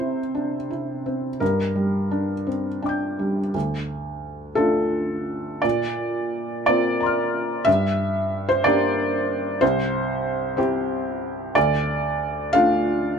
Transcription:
Already playing: C3 C4 C5
0.00 E4
0.35 D4
0.71 E4
1.06 C4
1.40 G2 A#4
1.76 G3
2.11 D4
2.47 C4
2.82 D4 G5 D6
2.89 G6
3.19 G3
3.54 D2
4.55 A3 D4 F4 A4
5.62 A#2 D5
6.66 A#3 C4 F4 D5
7.00 A#5 C6
7.06 F6
7.65 G2 E5
8.49 C5
8.64 A#3 D4 G4 D5
9.61 C2 C5
10.57 C4 E4 G4
11.55 D2 D5
12.53 A3 D4 F4 F5

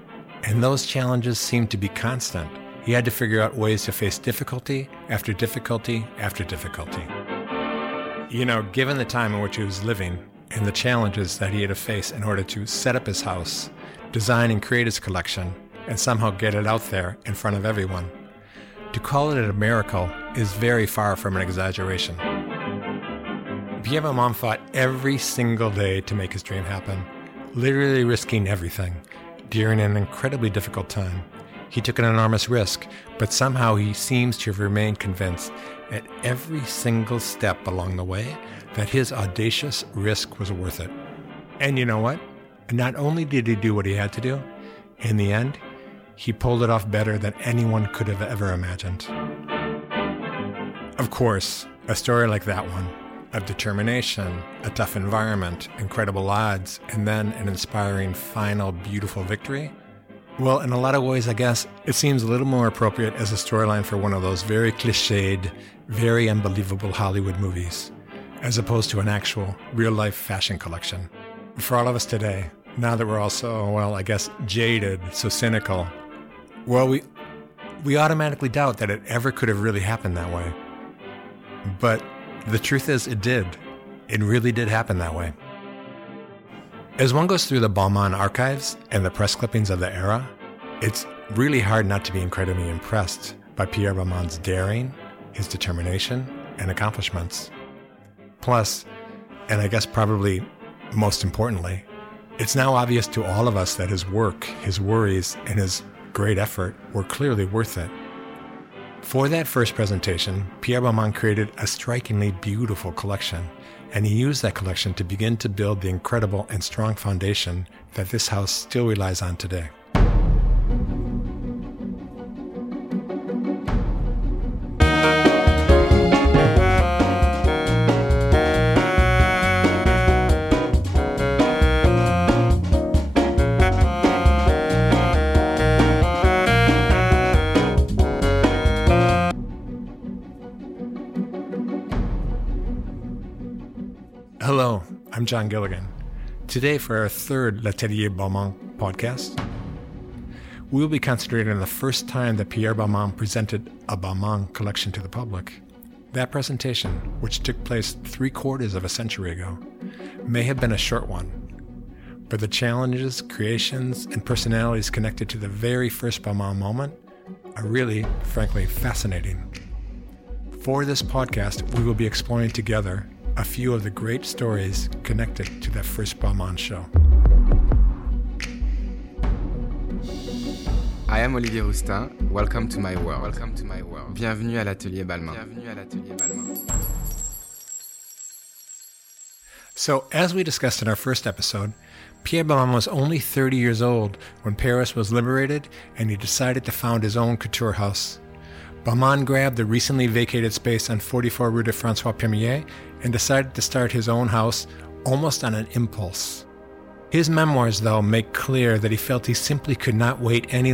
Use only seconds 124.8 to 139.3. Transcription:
Already playing: D#2 F#3 A#3 D#4 F#4 A#4 F#5
124.82 kick, closed hi-hat
124.93 snare
125.03 D#4 F#4 A#4, closed hi-hat
125.24 F#3 A#3 D#4 F#4 A#4 C#5 D#5, snare, closed hi-hat
125.47 D#2, kick, closed hi-hat
125.58 snare, closed hi-hat
125.67 C#2 F3 G#3 C#4 F4 G#4 C#5 F5, kick, closed hi-hat
125.80 C#3
125.89 G#2 F3 G#3 C#4 F4 G#4, kick, snare, closed hi-hat
126.01 F2
126.10 F3 G#3 C#4 F4 G#4, muted upright bass stroke, snare
126.14 C#5
126.24 C#2
126.34 C#3 D#3 C#4 F4 G#4 C#5, mid tom
126.45 floor tom
126.55 F#1 F#3 A#3 C#4 F#4, kick, closed hi-hat
126.59 F#3
126.69 snare
126.78 C#2 F3, kick, closed hi-hat
126.99 F#2 F#3 A#3 C#4 F#4 A#4, snare, closed hi-hat
127.22 C#2, kick, closed hi-hat
127.33 snare, closed hi-hat
127.44 D#3 F#3 A#3 C#4 F#4, kick, closed hi-hat
127.55 muted upright bass stroke
127.66 A#1, snare, closed hi-hat
127.87 C#3 F#3 A#3 C#4 F#4 A#4, snare, closed hi-hat
128.10 A#1, kick, closed hi-hat
128.21 closed hi-hat
128.32 D#2 D#3 F#3 A#3 D#4 F#4, kick, closed hi-hat
128.44 snare
128.54 A#1, closed hi-hat
128.75 D#3 F#3 A#3 D#4 F4 F#4 A#4, snare, closed hi-hat
128.98 A#1, kick, closed hi-hat
129.19 F#3 A#3 D#4 F#4, kick, closed hi-hat
129.31 muted upright bass stroke
129.42 F#1, closed hi-hat
129.63 F#3 A#3 D#4 F4 F#4 A#4, snare, closed hi-hat
129.85 A#1 F#3 A#3 D#4 F#4 A#4, kick, closed hi-hat
129.97 closed hi-hat
130.07 B1 F#3 B3 D#4 F#4, kick, closed hi-hat
130.29 F#1 D#3, kick, closed hi-hat
130.50 B2 F#3 B3 D#4 F#4 B4, snare, closed hi-hat
130.73 F#1, kick, closed hi-hat
130.85 snare, closed hi-hat
130.94 C#3 F#3 B3 D#4 F#4, kick, closed hi-hat
131.06 muted upright bass stroke
131.17 B1 C#3, closed hi-hat
131.39 D#3 F#3 B3 D#4 F#4 B4, snare, closed hi-hat
131.51 muted upright bass stroke
131.61 B1, kick, closed hi-hat
131.82 A#1 F3 A#3 C#4 F4, kick, closed hi-hat
131.86 F3
131.96 snare
132.06 F2, closed hi-hat
132.27 A#2 F3 A#3 C#4 F4 A#4, snare, closed hi-hat
132.50 F2, kick, closed hi-hat
132.63 snare
132.71 F3 A#3 C#4 D#4, kick, closed hi-hat
132.83 muted upright bass stroke
132.94 C#2, kick, snare, closed hi-hat
133.15 C#2 F3 A#3 C#4 F4 A#4, snare, closed hi-hat
133.38 A#1 C#3, kick, closed hi-hat
133.58 F#1 F#3 A#3 C#4 F#4, kick, closed hi-hat
133.71 snare
133.77 F#3
133.81 C#2 F3, kick, closed hi-hat
134.02 F#2 F#3 A#3 C#4 F#4 A#4, snare, closed hi-hat
134.25 C#2, kick, closed hi-hat
134.37 snare
134.45 D#3 F#3 A#3 C#4 F#4, kick, closed hi-hat
134.59 muted upright bass stroke
134.70 A#1, snare, closed hi-hat
134.90 F3 F#3 A#3 C#4 F#4 A#4, snare, closed hi-hat
135.13 C#2 D#3, kick, closed hi-hat
135.34 D#2 F#3 A#3 D#4 F#4, kick, closed hi-hat
135.57 A#1 D#3, closed hi-hat
135.77 F#3 A#3 D#4 F#4, snare, closed hi-hat
135.81 A#4
136.02 D#2 F3, kick, closed hi-hat
136.14 snare
136.23 F#3 A#3 D#4 F#4, kick, closed hi-hat
136.36 muted upright bass stroke
136.46 A#1 A#3, snare, closed hi-hat
136.67 F#3 A#3 D#4 F#4 A#4, snare, closed hi-hat
136.89 A#1 F#3 A#3 D#4 F#4 A#4, kick, closed hi-hat
137.10 B1 F#3 B3 D#4 F#4, kick, closed hi-hat
137.24 snare
137.33 F#1 D#3, kick, closed hi-hat
137.55 B1 F#3 B3 D#4 F#4 G#4 B4, snare, closed hi-hat
137.78 kick, closed hi-hat
137.88 G#1, closed hi-hat
137.97 C#3 F#3 B3 D#4 F#4, kick, closed hi-hat
138.11 muted upright bass stroke
138.21 F#1 C#3, snare, closed hi-hat
138.42 D#3 F#3 B3 D#4 F#4 B4, snare, closed hi-hat
138.65 G#1, kick, closed hi-hat
138.76 closed hi-hat
138.86 A#1 F3 A#3 C#4 F4, kick, closed hi-hat
138.99 snare
139.09 F2, closed hi-hat

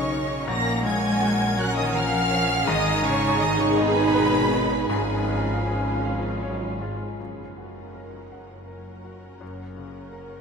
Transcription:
Already playing: B1 F#2 C#3 D#3 C#4 D#4 C#5 D#5 C#6
0.12 C#4
0.47 A#1 A#3 C#4 A#4 F#5 A#5 A#6
0.85 A#2 G#3 G#5 G#6
1.21 F#4
1.57 F#3 C#4 C#5 F#5 F#6
1.76 D#3 D#5 D#6
1.93 F3 A#4 F5
1.97 F6
2.31 C#4
2.66 G#1 G#2 D#3 D#4 G#4 D#5 G#5 D#6
3.03 C#3 D#3 C#5 C#6
3.40 D#3 G#4 D#5 D#6
3.59 C#3 C#5 C#6
3.77 B2 D#4 B4 D#5 G#5 B5
4.14 B4
4.53 D#4
4.88 G#2 F3 C#4 F4 G#4 F5 G#5
5.29 G#3
5.67 G#4
6.05 F3 F5
6.43 F#3 C#5
6.81 G#3 F4
7.19 F#1 F#2
7.55 C#4 F#4 A#4 F#5
7.95 A#4
8.31 F#1 F#2 F#5
8.67 C#4 A#4 F#5
9.04 F#4
9.41 F#1 F#2
9.76 C#3 C#4 A#4 F#5
10.13 A#4

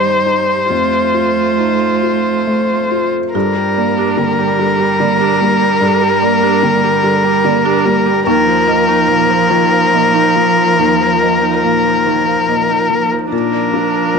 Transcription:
Already playing: G2 D#3 G3 D4 D#4 G4 C5
0.26 D#4
0.70 F2 A3 F4 A4
1.14 F4
1.59 D#4
2.03 F4
2.47 A3
2.91 F4
3.34 G2 D3 G3 D4 G4 A#4
3.56 G3 A#4
3.77 A#3 D5
3.98 D4 G4
4.17 D3 A#3 G5
4.38 G3
4.59 D3 G3 G4
4.80 G3 G5
5.00 D3 A#3 D5
5.20 D4 G4
5.40 G3 A#3
5.61 G3 A#4
5.81 G2 D3 G4
6.02 G3 A#4
6.22 A#3 D5
6.43 D4 G4
6.63 D3 A#3 G5
6.84 G3
7.03 D3 G3 G4
7.24 G3 G5
7.45 D3 A#3 D5
7.65 D4 G4
7.85 G3 A#3
8.06 G3 A#4
8.27 D#2 D#3 F3 D#4 F4 A#4
8.47 F3 A#4
8.67 A#3 D#5
8.88 D#4
9.08 A#2 A#3 F5
9.30 F3
9.50 D#3 F3 D#4
9.71 F3 F5
9.93 A#2 A#3 D#5
10.14 D#4
10.36 F3 A#3
10.57 F3 A#4
10.79 D#2 D#3 D#4
11.00 F3 A#4
11.21 A#3 D#5
11.42 D#4
11.64 A#2 A#3 F5
11.86 F3
12.06 D#3 F3 D#4
12.27 F3 F5
12.48 A#2 A#3 D#5
12.69 D#4
12.90 F3 A#3
13.12 F3 A#4
13.32 A#2 F3 D4 F4 A#4
13.53 D5
13.74 D4 F5
13.95 A#4
14.15 F3

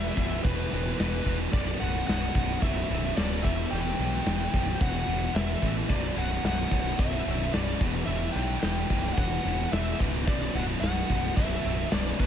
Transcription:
Already playing: E2 B2 E3 E5
0.17 B0 E2 B2 E3, kick
0.44 E1 E2 B2 E3 B4, kick, open hi-hat
0.72 E1 E2 B2 E3
0.98 E1 E2 B2 E3 B4, snare, open hi-hat
1.25 E1 E2 B2 E3, kick
1.30 E3
1.53 B0 B1 F#2 B2 D5, kick, open hi-hat
1.80 B0 B1 F#2 B2 F#5
2.07 B0 B1 F#2 B2 F#5, snare, open hi-hat
2.35 B0 B1 F#2 B2, kick
2.61 B0 B1 F#2 B2 E5, kick, open hi-hat
2.89 B0 B1 F#2 B2
3.16 D1 B1 F#2 B2 D5, snare, open hi-hat
3.43 E1 E2 B2 E3 E5, kick
3.71 E1 E2 B2 E3 G5, open hi-hat
3.98 B1 E2 B2 E3
4.25 E1 E2 B2 E3, snare, open hi-hat
4.52 B0 E2 B2 E3, kick
4.69 snare
4.80 E1 E2 B2 E3 F#5, kick, open hi-hat
5.07 E1 E2 B2 E3
5.34 E1 E2 B2 E3 E5, snare, open hi-hat
5.62 A1 E2 B2 E3, kick
5.87 B0 B1 F#2 B2 D5, kick, crash
6.15 B0 B1 F#2 B2 F#5
6.43 B0 B1 F#2 B2 F#5, snare, open hi-hat
6.59 snare
6.70 B0 B1 F#2 B2, kick
6.98 B0 B1 F#2 B2 E5, kick, open hi-hat
7.25 B0 B1 F#2 B2
7.53 B0 B1 F#2 B2 D5, snare, open hi-hat
7.80 E1 E2 B2 E3, kick
8.05 E1 E2 B2 E3 E5, open hi-hat
8.32 B1 E2 B2 E3 G5
8.60 E1 E2 B2 E3 G5, snare, open hi-hat
8.77 snare
8.89 B0 E2 B2 E3, kick
9.04 snare
9.14 E1 E2 B2 F#5, open hi-hat
9.18 E3, kick
9.42 E1 E2 B2 E3
9.71 E1 E2 B2 E3 E5, snare, open hi-hat
9.98 C#1 E2 B2 E3, kick
10.25 B0 B1 F#2 B2 D5, kick, open hi-hat
10.52 B0 B1 F#2 B2 F#5
10.80 B0 B1 F#2 B2 F#5, snare, open hi-hat
11.08 B0 B1 F#2 B2, kick
11.25 snare
11.36 B0 B1 F#2 B2 E5, kick, open hi-hat
11.63 B0 B1 F#2 B2
11.90 B0 B1 F#2 B2 D5, snare, open hi-hat
12.17 B0 B1 F#2 B2 B4, kick

